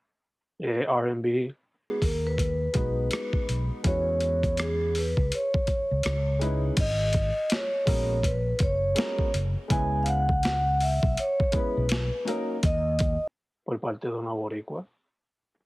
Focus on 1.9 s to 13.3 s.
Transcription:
1.90 2.00 G#4 medium
2.02 2.66 D#2 medium
2.02 2.26 A#4 medium
2.02 kick medium
2.02 open hi-hat soft
2.27 3.45 B4 medium
2.38 kick medium
2.38 closed hi-hat medium
2.73 3.07 B1 medium
2.73 3.78 G#3 medium
2.73 3.79 B3 soft
2.73 3.79 D#4 soft
2.73 3.79 F#4 medium
2.73 3.80 B4 medium
2.73 kick medium
2.73 closed hi-hat medium
3.11 cross-stick loud
3.11 closed hi-hat medium
3.33 kick medium
3.49 3.68 B1 medium
3.49 closed hi-hat medium
3.83 5.13 E2 medium
3.83 4.88 G#3 medium
3.83 4.89 C#4 medium
3.83 4.89 E4 medium
3.83 4.89 F#4 medium
3.83 4.90 B4 medium
3.83 4.55 C#5 loud
3.83 kick medium
3.83 closed hi-hat medium
4.20 closed hi-hat medium
4.43 kick medium
4.43 closed hi-hat soft
4.57 4.97 G#4 medium
4.57 cross-stick loud
4.57 closed hi-hat medium
4.95 5.34 B4 medium
4.95 open hi-hat medium
5.17 5.30 C#2 medium
5.17 kick medium
5.32 6.39 C#5 medium
5.32 closed hi-hat medium
5.54 kick medium
5.67 kick medium
5.67 closed hi-hat medium
5.91 6.03 C#2 medium
6.03 6.69 C#2 medium
6.03 cross-stick loud
6.03 closed hi-hat medium
6.39 6.77 G#3 medium
6.39 6.77 C#4 medium
6.39 6.78 D#4 medium
6.39 6.78 E4 medium
6.39 6.78 B4 medium
6.39 closed hi-hat medium
6.77 7.30 G#1 loud
6.77 7.48 D#5 loud
6.77 kick loud
6.77 closed hi-hat medium
6.77 crash medium
7.13 kick medium
7.13 closed hi-hat medium
7.50 8.27 C#5 medium
7.50 snare loud
7.50 closed hi-hat medium
7.86 8.52 A#1 medium
7.86 8.15 G#3 medium
7.86 8.15 B3 medium
7.86 8.15 C#4 medium
7.86 8.16 F#4 medium
7.86 8.16 A#4 medium
7.86 kick medium
7.86 open hi-hat medium
8.23 8.62 B4 medium
8.23 kick medium
8.23 closed hi-hat loud
8.59 8.93 F#1 medium
8.59 9.31 C#5 medium
8.59 kick medium
8.59 closed hi-hat medium
8.95 9.24 G#3 medium
8.95 9.25 B3 medium
8.95 9.25 C#4 medium
8.95 9.25 F#4 medium
8.95 9.26 A#4 medium
8.95 snare loud
8.95 closed hi-hat medium
9.19 kick medium
9.34 9.54 F#1 medium
9.34 closed hi-hat medium
9.68 10.99 C#2 loud
9.68 10.24 G#3 medium
9.68 10.24 B3 medium
9.68 10.25 C#4 medium
9.68 10.25 E4 medium
9.68 10.25 B4 medium
9.68 10.03 G#5 loud
9.68 kick loud
9.68 closed hi-hat medium
10.03 10.07 F5 medium
10.03 closed hi-hat medium
10.08 10.44 F#5 loud
10.29 kick medium
10.43 10.82 F#5 loud
10.43 snare loud
10.43 closed hi-hat medium
10.81 11.19 E5 medium
10.81 open hi-hat medium
11.03 11.15 B1 medium
11.03 kick medium
11.17 11.55 C#5 medium
11.17 closed hi-hat loud
11.40 kick medium
11.52 11.81 G#3 medium
11.52 11.81 B3 medium
11.52 11.82 C#4 medium
11.52 11.82 E4 medium
11.52 12.23 B4 medium
11.52 11.83 B4 medium
11.52 kick medium
11.52 closed hi-hat medium
11.77 12.09 B1 medium
11.89 snare loud
11.89 closed hi-hat medium
12.25 12.54 F#3 medium
12.25 12.54 A#3 medium
12.25 12.55 C#4 medium
12.25 12.55 D#4 medium
12.25 12.56 A#4 medium
12.25 closed hi-hat medium
12.63 13.15 D#2 loud
12.63 13.28 D#5 loud
12.63 kick loud
12.63 closed hi-hat medium
12.99 kick medium
12.99 closed hi-hat medium

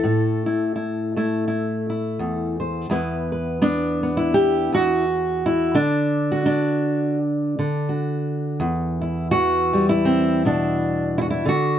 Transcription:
0.00 2.18 A2 medium
0.00 0.46 E4 medium
0.00 2.90 A4 medium
0.46 0.74 E4 soft
0.76 1.16 E4 soft
1.16 2.86 A3 medium
1.16 1.47 E4 soft
1.48 1.89 E4 soft
1.90 2.87 E4 soft
2.19 2.88 E2 medium
2.60 2.86 C5 soft
2.90 4.71 E2 medium
2.90 3.61 B3 soft
2.90 3.62 E4 soft
2.90 3.32 B4 soft
3.32 4.17 B4 soft
3.62 4.03 B3 medium
3.62 4.89 D4 medium
4.03 5.74 B3 soft
4.17 5.03 E4 medium
4.34 4.74 G4 loud
4.72 5.74 E2 medium
4.72 5.75 F#4 medium
5.46 5.75 E4 medium
5.75 7.58 D3 medium
5.75 6.45 D4 medium
6.32 7.18 F#4 medium
6.46 7.89 D4 medium
7.59 8.60 D3 medium
7.89 8.57 F#4 soft
8.60 11.45 E2 medium
9.01 9.31 E4 soft
9.31 11.42 E3 medium
9.31 9.88 F#4 loud
9.73 11.46 G3 soft
9.89 10.75 E4 medium
10.05 10.45 C4 medium
10.45 11.42 B2 medium
10.45 11.46 D4 medium
11.18 11.21 E4 medium
11.18 11.27 F#4 medium
11.30 11.47 E4 medium
11.46 11.78 D3 medium
11.46 11.78 F#4 medium

